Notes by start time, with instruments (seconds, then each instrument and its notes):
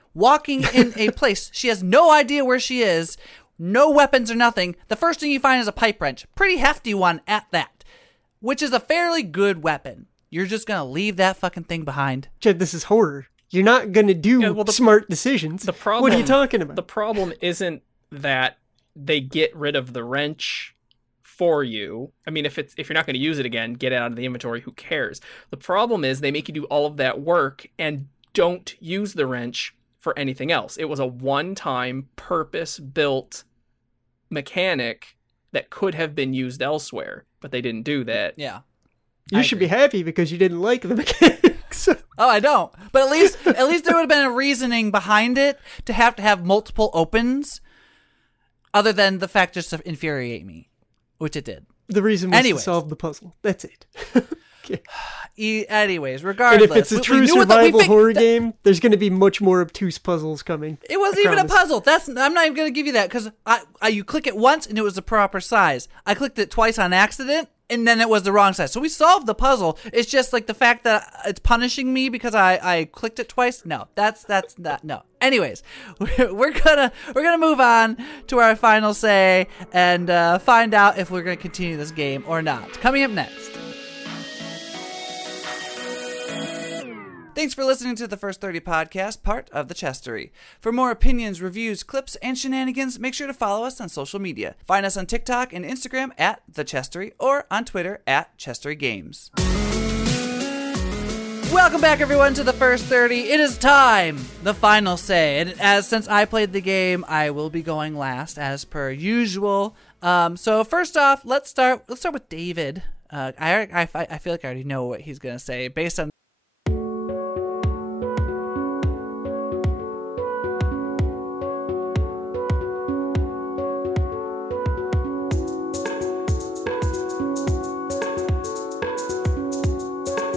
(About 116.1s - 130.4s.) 116.66 singing bowl A3 A4, handpan F#4, kick
117.09 handpan C#5
117.36 handpan F#4
117.63 kick
118.02 handpan B4
118.17 kick
118.28 handpan F#4
118.56 handpan C#4
118.83 handpan F#4, kick
119.25 handpan C#5
119.52 handpan F#4
119.64 kick
119.79 handpan A4
120.18 handpan B4
120.44 handpan F#4
120.61 kick
120.72 handpan C#4
120.99 handpan F#4, kick
121.41 handpan C#5
121.69 handpan F#4
121.96 handpan A4, kick
122.34 handpan B4
122.50 kick
122.61 handpan F#4
122.88 handpan C#4
123.15 handpan F#4, kick
123.58 handpan C#5
123.85 handpan F#4
123.96 kick
124.12 handpan A4
124.51 handpan B4
124.66 kick
124.77 handpan F#4
124.93 kick
125.05 handpan C#4
125.31 singing bowl E4, handpan F#4, kick, shaker
125.47 shaker
125.74 handpan C#5, shaker
125.86 cross-stick, shaker
126.01 handpan F#4, shaker
126.28 handpan A4, kick, shaker
126.40 shaker
126.56 shaker
126.66 handpan B4, cross-stick
126.82 kick, shaker
126.93 handpan F#4, shaker
127.09 shaker
127.20 handpan C#4
127.36 shaker
127.47 handpan F#4, kick, shaker
127.64 shaker
127.90 handpan C#5, shaker
128.02 cross-stick, shaker
128.17 handpan F#4, shaker
128.29 kick
128.44 handpan A4, shaker
128.56 shaker
128.71 shaker
128.82 handpan B4, cross-stick
128.98 shaker
129.10 handpan F#4, shaker
129.25 kick, shaker
129.37 handpan C#4
129.52 shaker
129.64 handpan F#4, kick, shaker
129.79 shaker
130.06 handpan C#5, shaker
130.17 cross-stick, shaker